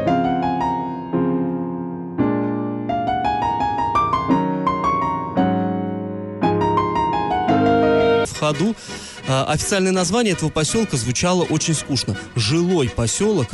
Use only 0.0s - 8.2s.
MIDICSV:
0, 0, Header, 1, 3, 480
1, 0, Start_track
1, 0, Key_signature, -5, "major"
1, 0, Tempo, 706714
1, 43, Time_signature, 6, 3, 24, 8
1, 5603, End_track
2, 0, Start_track
2, 0, Title_t, "Grand piano"
2, 0, Program_c, 0, 0
2, 0, Control_c, 0, 64, 127
2, 37, Note_on_c, 0, 49, 50
2, 40, Note_on_c, 0, 53, 42
2, 46, Note_on_c, 0, 60, 55
2, 50, Note_on_c, 0, 77, 91
2, 51, Control_c, 0, 64, 0
2, 164, Note_on_c, 0, 78, 74
2, 170, Note_off_c, 0, 77, 0
2, 175, Control_c, 0, 64, 127
2, 198, Note_off_c, 0, 78, 0
2, 288, Note_on_c, 0, 80, 72
2, 398, Note_off_c, 0, 80, 0
2, 411, Note_on_c, 0, 82, 89
2, 631, Note_off_c, 0, 82, 0
2, 733, Note_off_c, 0, 49, 0
2, 734, Note_off_c, 0, 53, 0
2, 738, Note_off_c, 0, 60, 0
2, 763, Note_on_c, 0, 49, 41
2, 767, Note_on_c, 0, 53, 44
2, 768, Note_on_c, 0, 60, 48
2, 979, Note_off_c, 0, 49, 0
2, 981, Note_off_c, 0, 53, 0
2, 982, Note_off_c, 0, 60, 0
2, 1481, Note_on_c, 0, 46, 53
2, 1484, Note_on_c, 0, 56, 43
2, 1490, Note_on_c, 0, 62, 58
2, 1492, Control_c, 0, 64, 0
2, 1625, Control_c, 0, 64, 127
2, 1964, Note_on_c, 0, 77, 66
2, 2085, Note_on_c, 0, 78, 80
2, 2087, Note_off_c, 0, 77, 0
2, 2119, Note_off_c, 0, 78, 0
2, 2176, Note_off_c, 0, 46, 0
2, 2177, Note_off_c, 0, 56, 0
2, 2180, Note_off_c, 0, 62, 0
2, 2204, Note_on_c, 0, 80, 89
2, 2321, Note_on_c, 0, 82, 92
2, 2327, Note_off_c, 0, 80, 0
2, 2446, Note_off_c, 0, 82, 0
2, 2447, Note_on_c, 0, 80, 80
2, 2481, Note_off_c, 0, 80, 0
2, 2568, Note_on_c, 0, 82, 78
2, 2678, Note_off_c, 0, 82, 0
2, 2683, Note_on_c, 0, 86, 111
2, 2804, Note_on_c, 0, 84, 93
2, 2807, Note_off_c, 0, 86, 0
2, 2909, Note_on_c, 0, 51, 51
2, 2914, Note_on_c, 0, 54, 47
2, 2916, Note_on_c, 0, 61, 61
2, 2924, Note_on_c, 0, 82, 91
2, 2928, Note_off_c, 0, 84, 0
2, 2932, Control_c, 0, 64, 0
2, 3047, Control_c, 0, 64, 127
2, 3147, Note_off_c, 0, 82, 0
2, 3169, Note_on_c, 0, 84, 82
2, 3235, Note_off_c, 0, 51, 0
2, 3238, Note_off_c, 0, 54, 0
2, 3239, Note_off_c, 0, 61, 0
2, 3286, Note_on_c, 0, 85, 101
2, 3290, Note_off_c, 0, 84, 0
2, 3407, Note_on_c, 0, 82, 78
2, 3408, Note_off_c, 0, 85, 0
2, 3628, Note_off_c, 0, 82, 0
2, 3638, Note_on_c, 0, 44, 54
2, 3641, Note_on_c, 0, 54, 52
2, 3646, Note_on_c, 0, 61, 63
2, 3648, Note_on_c, 0, 78, 75
2, 3654, Control_c, 0, 64, 0
2, 3766, Control_c, 0, 64, 127
2, 3869, Note_off_c, 0, 78, 0
2, 3960, Note_off_c, 0, 44, 0
2, 3961, Note_off_c, 0, 54, 0
2, 3964, Note_off_c, 0, 61, 0
2, 4358, Note_on_c, 0, 44, 57
2, 4361, Note_on_c, 0, 53, 49
2, 4364, Note_on_c, 0, 56, 57
2, 4368, Note_on_c, 0, 80, 90
2, 4371, Control_c, 0, 64, 0
2, 4402, Note_off_c, 0, 80, 0
2, 4471, Control_c, 0, 64, 127
2, 4489, Note_on_c, 0, 82, 99
2, 4598, Note_off_c, 0, 82, 0
2, 4599, Note_on_c, 0, 84, 80
2, 4723, Note_on_c, 0, 82, 100
2, 4725, Note_off_c, 0, 84, 0
2, 4842, Note_on_c, 0, 80, 86
2, 4846, Note_off_c, 0, 82, 0
2, 4954, Note_off_c, 0, 80, 0
2, 4961, Note_on_c, 0, 78, 85
2, 5052, Note_off_c, 0, 44, 0
2, 5054, Note_off_c, 0, 53, 0
2, 5056, Note_off_c, 0, 56, 0
2, 5077, Note_on_c, 0, 44, 58
2, 5082, Note_on_c, 0, 51, 53
2, 5083, Note_on_c, 0, 77, 93
2, 5085, Note_off_c, 0, 78, 0
2, 5085, Note_on_c, 0, 60, 66
2, 5092, Control_c, 0, 64, 0
2, 5193, Note_off_c, 0, 77, 0
2, 5203, Note_on_c, 0, 77, 95
2, 5219, Control_c, 0, 64, 127
2, 5316, Note_on_c, 0, 75, 78
2, 5326, Note_off_c, 0, 77, 0
2, 5390, Note_on_c, 0, 76, 53
2, 5394, Note_off_c, 0, 75, 0
2, 5434, Note_on_c, 0, 77, 80
2, 5439, Note_off_c, 0, 76, 0
2, 5603, Note_off_c, 0, 44, 0
2, 5603, Note_off_c, 0, 51, 0
2, 5603, Note_off_c, 0, 60, 0
2, 5603, Note_off_c, 0, 77, 0
2, 5603, End_track
3, 0, Start_track
3, 0, Title_t, "Saxophone section"
3, 0, Program_c, 1, 65
3, 5094, Note_on_c, 1, 70, 101
3, 5096, Note_on_c, 1, 63, 78
3, 5603, Note_off_c, 1, 63, 0
3, 5603, Note_off_c, 1, 70, 0
3, 5603, End_track
0, 0, End_of_file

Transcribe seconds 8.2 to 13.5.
в ходу. Э, официальное название этого поселка звучало очень скучно. Жилой поселок